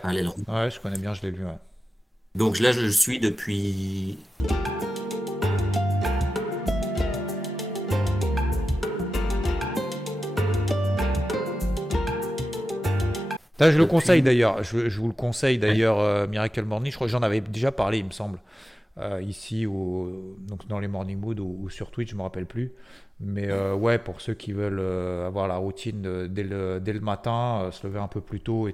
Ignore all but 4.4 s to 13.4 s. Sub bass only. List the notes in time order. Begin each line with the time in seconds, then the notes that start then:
4.50 G1
5.43 G2
6.05 C2
6.67 G1
6.97 G1
7.90 G2
8.22 C2
8.52 G1
8.68 F1
9.14 G1
9.45 G1
10.37 G2
11.00 C2
11.61 G1
11.92 G1
12.85 G2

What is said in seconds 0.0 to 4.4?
Ouais, je connais bien, je l'ai lu. Donc là, je suis depuis